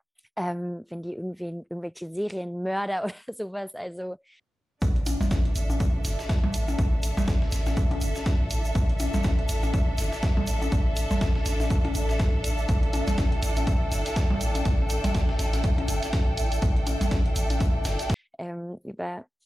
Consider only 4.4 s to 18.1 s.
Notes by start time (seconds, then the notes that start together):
4.82 A1 D4 E5, kick, closed hi-hat, shaker
4.96 closed hi-hat
5.06 closed hi-hat, percussion blips, shaker
5.21 A1, snare, percussion blips, shaker
5.31 kick, snare, closed hi-hat, percussion blips, shaker
5.36 E5
5.45 A4, closed hi-hat
5.55 A1, closed hi-hat, shaker
5.70 percussion blips, shaker
5.80 kick, closed hi-hat, shaker
6.05 G1, snare, closed hi-hat, shaker
6.19 snare, shaker
6.29 kick, snare, closed hi-hat, shaker
6.44 A1, percussion blips
6.54 closed hi-hat, shaker
6.68 percussion blips, shaker
6.79 A1, kick, closed hi-hat, shaker
7.03 closed hi-hat, shaker
7.17 A1, snare, percussion blips, shaker
7.27 kick, snare, closed hi-hat, percussion blips, shaker
7.42 snare
7.52 A1, snare, closed hi-hat, shaker
7.66 snare, percussion blips, shaker
7.77 kick, closed hi-hat, shaker
7.91 closed hi-hat, percussion blips
8.01 G1, closed hi-hat, shaker
8.15 snare, shaker
8.26 kick, snare, closed hi-hat, shaker
8.40 A1
8.51 closed hi-hat, shaker
8.65 shaker
8.75 A1, kick, closed hi-hat, shaker
8.89 closed hi-hat
9.00 closed hi-hat, percussion blips, shaker
9.14 A1, snare, percussion blips, shaker
9.23 kick, snare, closed hi-hat, percussion blips, shaker
9.39 closed hi-hat
9.49 A1, closed hi-hat, shaker
9.63 percussion blips, shaker
9.74 kick, closed hi-hat, shaker
9.98 G1, snare, closed hi-hat, shaker
10.12 snare, shaker
10.22 kick, snare, closed hi-hat, shaker
10.37 A1, percussion blips
10.47 closed hi-hat, shaker
10.62 percussion blips, shaker
10.72 A1, kick, closed hi-hat, shaker
10.96 closed hi-hat, shaker
11.11 A1, snare, percussion blips, shaker
11.21 kick, snare, closed hi-hat, percussion blips, shaker
11.35 snare
11.46 A1, snare, closed hi-hat, shaker
11.60 snare, percussion blips, shaker
11.70 kick, closed hi-hat, shaker
11.85 closed hi-hat, percussion blips
11.95 A1, closed hi-hat, shaker
12.09 snare, shaker
12.19 kick, snare, closed hi-hat, shaker
12.34 A1
12.44 closed hi-hat, shaker
12.58 shaker
12.69 A1, kick, closed hi-hat, shaker
12.83 closed hi-hat
12.93 closed hi-hat, percussion blips, shaker
13.07 A1, snare, closed hi-hat, percussion blips, shaker
13.18 kick, snare, closed hi-hat, percussion blips, shaker
13.23 G5
13.32 closed hi-hat
13.42 A1, closed hi-hat, shaker
13.56 closed hi-hat, percussion blips, shaker
13.67 kick, closed hi-hat, shaker
13.92 G1, snare, closed hi-hat, shaker
14.06 snare, closed hi-hat, shaker
14.16 kick, snare, closed hi-hat, shaker
14.31 A1, percussion blips
14.41 closed hi-hat, shaker
14.55 closed hi-hat, percussion blips, shaker
14.65 A1, kick, closed hi-hat, shaker
14.90 closed hi-hat, shaker
15.04 A1, snare, closed hi-hat, percussion blips, shaker
15.14 kick, snare, closed hi-hat, percussion blips, shaker
15.29 snare
15.39 A1, snare, closed hi-hat, shaker
15.53 snare, closed hi-hat, percussion blips, shaker
15.64 kick, closed hi-hat, shaker
15.78 closed hi-hat, percussion blips
15.88 G1, closed hi-hat, shaker
16.03 snare, closed hi-hat, shaker
16.13 kick, snare, closed hi-hat, shaker
16.27 A1
16.37 closed hi-hat, shaker
16.52 closed hi-hat, shaker
16.62 A1, kick, closed hi-hat, shaker
16.76 closed hi-hat
16.87 closed hi-hat, percussion blips, shaker
17.01 A1, snare, closed hi-hat, percussion blips, shaker
17.11 kick, snare, closed hi-hat, percussion blips, shaker
17.26 closed hi-hat
17.36 A1, closed hi-hat, shaker
17.50 closed hi-hat, percussion blips, shaker
17.60 kick, closed hi-hat, shaker
17.85 G1, snare, closed hi-hat, shaker
17.99 snare, closed hi-hat, shaker
18.10 kick, snare, closed hi-hat, shaker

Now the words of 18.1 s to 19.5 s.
ähm, über